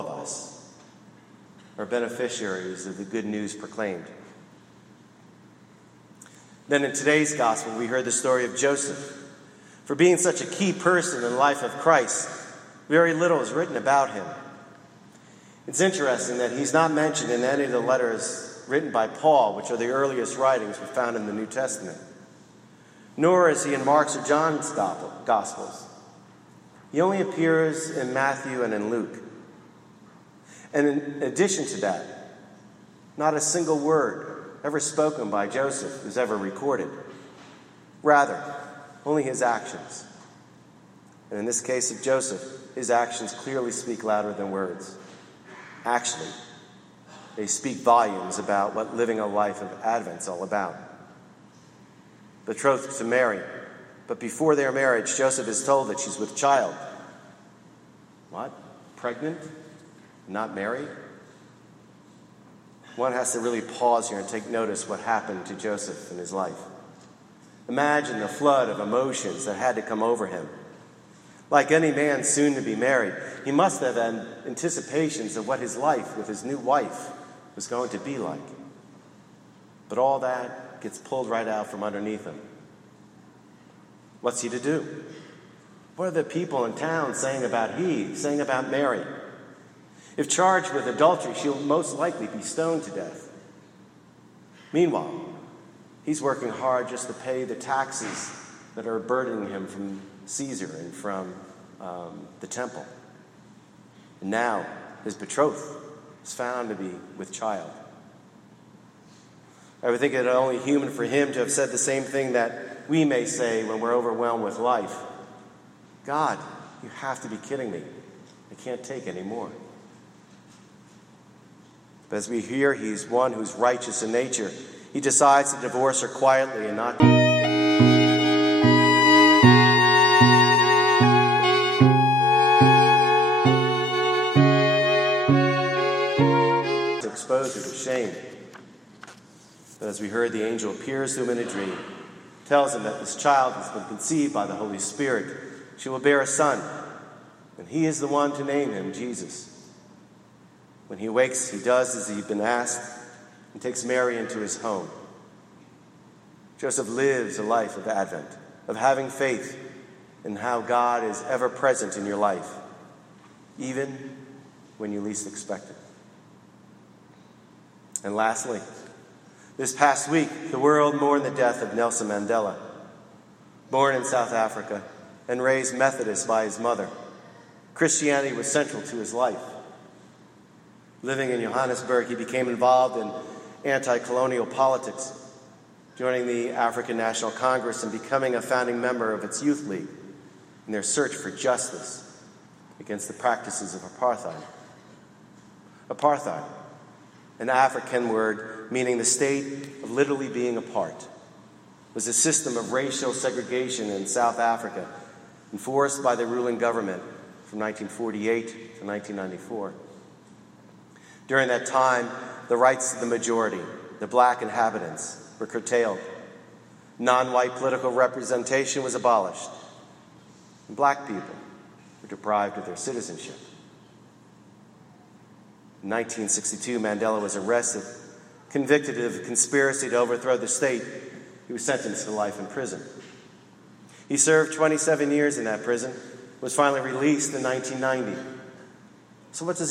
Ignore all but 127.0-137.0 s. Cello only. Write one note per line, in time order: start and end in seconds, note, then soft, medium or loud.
127.02 127.69 B2 medium
127.80 128.51 B2 medium
128.64 129.31 B2 medium
129.43 130.09 B2 medium
130.21 130.89 B2 medium
131.00 131.69 B2 medium
131.81 132.49 C3 medium
132.61 133.32 C3 medium
133.45 134.23 C3 medium
134.36 135.16 C#3 medium
135.28 136.06 C#3 medium
136.19 136.95 C#3 soft